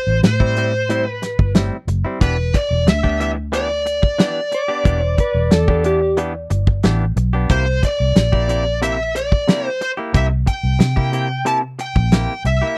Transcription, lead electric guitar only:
0.00 0.20 C5 medium
0.25 1.08 C5 medium
1.08 1.52 B4 medium
2.22 2.56 B4 medium
2.55 2.88 D5 medium
2.89 3.19 E5 loud
3.21 3.30 E5 medium
3.54 6.80 D5 medium
7.51 7.81 C5 medium
7.85 8.79 D5 medium
8.83 9.13 E5 medium
9.16 9.67 D5 medium
9.67 9.81 C5 medium
9.81 9.90 C5 medium
10.16 10.25 E5 medium
10.48 11.47 G5 medium
11.47 11.56 A5 loud
11.81 12.42 G5 medium
12.47 12.77 E5 medium

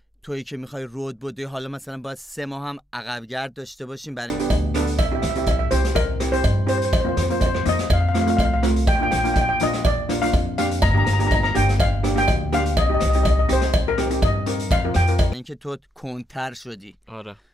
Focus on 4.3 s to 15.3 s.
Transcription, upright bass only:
4.30 4.47 G1 medium
4.51 4.99 D2 medium
4.99 5.21 C2 loud
5.23 5.68 C2 medium
5.72 6.41 C2 medium
6.44 6.93 G2 medium
6.93 7.15 F2 loud
7.17 7.62 F2 medium
7.66 7.88 F2 medium
7.90 8.35 F2 medium
8.38 8.87 C2 medium
8.87 9.10 A#1 loud
9.13 9.57 A#1 medium
9.61 10.30 A#1 medium
10.33 10.84 F2 medium
10.83 11.05 G1 loud
11.07 11.51 G1 medium
11.56 12.25 G1 medium
12.28 12.77 D2 medium
12.77 12.99 C2 loud
13.02 13.46 C2 medium
13.50 14.19 C2 medium
14.22 14.71 G2 medium
14.71 14.93 F2 medium
14.95 15.34 F2 medium

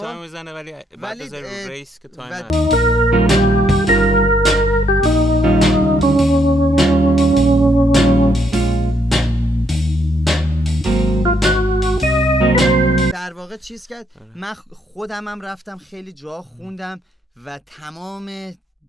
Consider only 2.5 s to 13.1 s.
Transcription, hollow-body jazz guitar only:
3.12 3.85 D#3 medium
3.12 3.85 G3 medium
3.12 3.85 C#4 medium
3.12 3.85 F4 medium
3.87 4.24 D#3 medium
3.87 4.24 G3 medium
3.87 4.24 C#4 medium
3.87 4.24 F4 medium
5.44 6.16 D#3 medium
5.44 6.16 G3 medium
5.44 6.17 C#4 medium
5.44 6.17 F4 medium
6.77 7.68 D#3 soft
6.77 7.68 G3 medium
6.77 7.68 C#4 soft
6.77 7.69 F4 medium
7.95 8.30 D#3 medium
7.95 8.31 G3 medium
7.95 8.31 C#4 medium
7.95 8.31 F4 medium
8.52 8.88 G#3 medium
8.52 8.89 C#4 medium
8.52 8.89 F4 medium
10.85 11.20 F#3 medium
10.85 11.21 A#3 medium
10.85 11.21 C4 medium
12.40 13.12 F#3 medium
12.40 13.12 A#3 medium
12.40 13.12 C4 medium

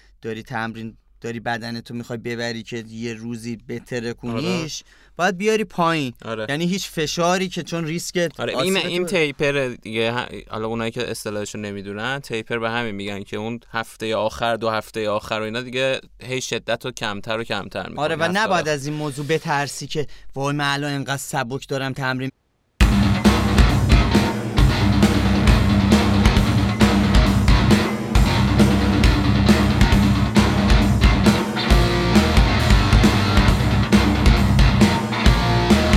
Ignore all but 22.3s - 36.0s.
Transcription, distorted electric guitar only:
22.82 22.91 C2 medium
22.82 22.91 G2 medium
22.92 23.01 C2 medium
22.92 23.01 G2 medium
23.03 23.13 C2 medium
23.03 23.14 G2 medium
23.14 muted distorted electric guitar stroke medium
23.25 23.34 C2 medium
23.25 23.35 G2 loud
23.36 23.46 C2 medium
23.36 23.46 G2 medium
23.48 23.57 C2 medium
23.48 23.57 G2 medium
23.57 23.68 D#2 medium
23.57 23.68 A#2 medium
23.69 23.87 C2 medium
23.69 23.87 G2 medium
23.90 24.00 C2 medium
23.90 24.00 G2 loud
24.01 24.11 C2 medium
24.01 24.12 G2 medium
24.11 24.23 F2 medium
24.11 24.23 C3 loud
24.57 24.69 C2 medium
24.57 24.69 G2 medium
24.69 24.80 F2 medium
24.69 24.80 C3 loud
24.81 24.91 C2 medium
24.81 24.91 G2 medium
24.92 25.01 C2 medium
24.92 25.02 G2 medium
25.02 25.13 C2 medium
25.02 25.13 G2 medium
25.14 25.24 C2 medium
25.14 25.24 G2 medium
25.25 25.34 C2 medium
25.25 25.34 G2 medium
25.35 25.46 C2 medium
25.35 25.47 G2 medium
25.47 25.56 D2 medium
25.47 25.57 A2 loud
25.57 25.68 C2 medium
25.57 25.69 G2 medium
25.69 25.79 C2 medium
25.69 25.79 G2 medium
25.80 25.90 C2 medium
25.80 25.91 G2 medium
25.91 26.01 D#2 medium
25.91 26.02 A#2 loud
26.02 26.12 C2 medium
26.02 26.13 G2 medium
26.14 26.23 C2 medium
26.14 26.24 G2 medium
26.24 26.34 F2 medium
26.24 26.35 C3 medium
26.34 26.45 C2 medium
26.34 26.45 G2 medium
26.46 26.56 C2 medium
26.46 26.56 G2 medium
26.57 26.68 C2 medium
26.57 26.69 G2 medium
26.69 muted distorted electric guitar stroke medium
26.80 26.91 C2 medium
26.80 26.91 G2 loud
26.92 27.02 C2 medium
26.92 27.03 G2 medium
27.03 27.14 C2 medium
27.03 27.15 G2 medium
27.14 27.25 D#2 medium
27.14 27.25 A#2 loud
27.26 27.44 C2 medium
27.26 27.44 G2 medium
27.50 27.59 C2 medium
27.50 27.59 G2 loud
27.61 27.70 C2 medium
27.61 27.71 G2 medium
27.71 27.81 F2 loud
27.71 27.81 C3 loud
28.15 28.25 C2 medium
28.15 28.26 G2 medium
28.26 28.36 F2 medium
28.26 28.36 C3 medium
28.37 28.46 C2 medium
28.37 28.47 G2 medium
28.48 28.57 C2 medium
28.48 28.57 G2 medium
28.58 28.69 C2 medium
28.58 28.69 G2 medium
28.70 28.80 C2 medium
28.70 28.80 G2 medium
28.81 28.91 C2 medium
28.81 28.92 G2 medium
28.92 29.03 C2 medium
28.92 29.04 G2 medium
29.03 29.13 D2 loud
29.03 29.13 A2 loud
29.13 29.23 C2 medium
29.13 29.24 G2 medium
29.24 29.33 C2 medium
29.24 29.34 G2 medium
29.35 29.46 C2 medium
29.35 29.47 G2 medium
29.46 29.57 D#2 loud
29.46 29.58 A#2 loud
29.60 29.68 C2 medium
29.60 29.69 G2 medium
29.70 29.81 C2 medium
29.70 29.81 G2 medium
29.81 29.91 F2 medium
29.81 29.92 C3 medium
29.92 30.02 C2 medium
29.92 30.02 G2 medium
30.03 30.14 C2 medium
30.03 30.14 G2 medium
30.15 30.25 C2 medium
30.15 30.26 G2 medium
30.26 muted distorted electric guitar stroke medium
30.36 30.46 C2 loud
30.36 30.46 G2 loud
30.47 30.57 C2 medium
30.47 30.58 G2 medium
30.58 30.68 C2 medium
30.58 30.69 G2 medium
30.68 30.80 D#2 medium
30.68 30.80 A#2 loud
30.80 30.98 C2 medium
30.80 30.99 G2 medium
31.01 31.12 C2 medium
31.01 31.12 G2 loud
31.13 31.23 C2 medium
31.13 31.24 G2 medium
31.24 31.35 F2 medium
31.24 31.35 C3 loud
31.68 32.12 A#2 medium
31.68 32.12 F3 loud
31.68 32.13 A#3 loud
32.12 32.34 D#2 medium
32.12 32.35 A#2 loud
32.12 32.36 D#3 loud
32.35 32.46 F2 medium
32.35 32.47 C3 loud
32.46 32.56 C2 medium
32.46 32.57 G2 medium
32.57 32.68 D#2 medium
32.57 32.68 A#2 loud
32.68 32.91 G2 medium
32.68 32.91 D3 medium
32.68 32.91 G3 loud
32.91 33.02 G#2 medium
32.91 33.03 D#3 medium
33.03 33.13 C2 medium
33.03 33.12 G2 loud
33.14 33.35 G2 medium
33.14 33.36 D3 medium
33.14 33.36 G3 loud
33.36 33.47 C2 medium
33.36 33.47 G2 medium
33.49 33.59 C2 medium
33.49 33.59 G2 medium
33.60 33.70 C2 medium
33.60 33.71 G2 medium
33.71 33.82 C2 medium
33.71 33.83 G2 medium
33.83 muted distorted electric guitar stroke medium
33.93 34.03 C2 loud
33.93 34.02 G2 loud
34.04 34.14 C2 medium
34.04 34.14 G2 medium
34.15 34.26 C2 medium
34.15 34.26 G2 medium
34.26 34.37 D#2 medium
34.26 34.37 A#2 medium
34.38 34.55 C2 medium
34.38 34.56 G2 medium
34.59 34.68 C2 medium
34.59 34.68 G2 loud
34.69 34.80 C2 medium
34.69 34.81 G2 medium
34.81 34.92 F2 medium
34.81 34.92 C3 loud
35.25 35.70 A#2 medium
35.25 35.70 F3 loud
35.25 35.70 A#3 loud
35.70 35.92 D#2 medium
35.70 35.92 A#2 medium
35.70 35.93 D#3 loud
35.93 35.97 F2 medium
35.93 35.97 C3 loud

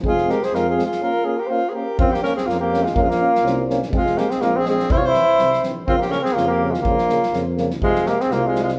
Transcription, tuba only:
0.03 0.30 F1 loud
0.52 0.79 F2 medium
1.98 2.25 A#1 medium
2.46 2.96 F2 medium
2.95 3.22 A#1 medium
3.43 3.94 C2 loud
3.92 4.19 F1 medium
4.42 4.92 A#1 medium
4.91 5.18 C2 medium
5.39 5.61 C2 medium
5.63 5.87 A#1 medium
5.87 6.14 A#1 medium
6.37 6.86 F2 medium
6.85 7.12 A#1 medium
7.33 7.84 F2 medium
7.83 8.10 F1 medium
8.31 8.79 C2 medium

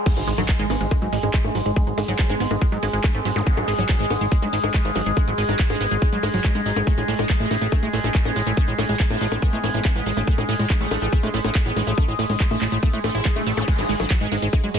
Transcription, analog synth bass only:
0.17 0.23 G#1 medium
0.27 0.33 G#1 loud
0.38 0.44 G#1 medium
0.59 0.65 G#1 medium
0.70 0.76 G#1 medium
0.81 0.87 G#1 medium
1.02 1.08 G#2 medium
1.13 1.19 G#1 loud
1.23 1.29 G#1 medium
1.45 1.51 G#1 loud
1.55 1.61 G#1 loud
1.66 1.72 G#1 loud
1.87 1.93 G#1 medium
1.98 2.04 G#1 loud
2.08 2.14 G#1 medium
2.30 2.36 G#1 medium
2.40 2.46 G#1 loud
2.51 2.57 G#1 medium
2.72 2.78 G#2 medium
2.83 2.89 G#1 loud
2.93 2.99 G#1 medium
3.15 3.21 G#1 medium
3.25 3.31 G#1 loud
3.36 3.42 G#1 loud
3.57 3.63 G#1 medium
3.68 3.74 G#1 loud
3.79 3.85 G#1 loud
4.00 4.06 G#1 medium
4.10 4.16 G#1 loud
4.21 4.27 G#1 medium
4.42 4.48 G#2 medium
4.53 4.59 G#1 loud
4.64 4.70 G#1 medium
4.85 4.91 G#1 medium
4.96 5.02 G#1 loud
5.06 5.12 G#1 loud
5.27 5.33 G#1 medium
5.38 5.44 G#1 loud
5.49 5.55 G#1 medium
5.70 5.76 G#1 medium
5.81 5.87 G#1 loud
5.91 5.97 G#1 medium
6.13 6.19 G#2 medium
6.23 6.29 G#1 loud
6.34 6.40 G#1 medium
6.55 6.61 G#2 medium
6.66 6.72 G#1 loud
6.76 6.82 G#1 medium
6.98 7.04 A1 medium
7.08 7.14 A1 loud
7.19 7.25 A1 loud
7.40 7.46 A1 medium
7.51 7.57 A1 loud
7.62 7.68 A1 medium
7.83 7.89 A2 medium
7.93 7.99 A1 loud
8.04 8.10 A1 medium
8.25 8.31 A1 medium
8.36 8.42 A1 loud
8.47 8.53 A1 loud
8.68 8.74 A1 medium
8.79 8.85 A1 loud
8.89 8.95 A1 medium
9.10 9.16 A1 medium
9.21 9.27 A1 medium
9.32 9.38 A1 medium
9.53 9.59 A2 medium
9.64 9.70 A1 loud
9.74 9.80 A1 medium
9.96 10.02 A1 medium
10.06 10.12 A1 loud
10.17 10.23 A1 medium
10.38 10.44 A1 medium
10.49 10.55 A1 loud
10.59 10.65 A1 medium
10.81 10.87 A1 medium
10.91 10.97 A1 loud
11.02 11.08 A1 medium
11.23 11.29 A2 medium
11.34 11.40 A1 loud
11.44 11.51 A1 loud
11.66 11.72 A1 medium
11.76 11.82 A1 loud
11.87 11.93 A1 medium
12.08 12.14 A1 medium
12.19 12.25 A1 loud
12.30 12.36 A1 medium
12.51 12.57 A1 medium
12.62 12.68 A1 loud
12.72 12.78 A1 medium
12.93 12.99 A2 medium
13.04 13.10 A1 loud
13.15 13.21 A1 medium
13.36 13.42 A2 loud
13.47 13.53 A1 loud
13.57 13.63 A1 medium
13.79 13.85 G#1 medium
13.89 13.95 G#1 loud
14.00 14.06 G#1 medium
14.21 14.27 G#1 medium
14.32 14.38 G#1 loud
14.42 14.48 G#1 medium
14.64 14.70 G#2 medium
14.74 14.79 G#1 loud

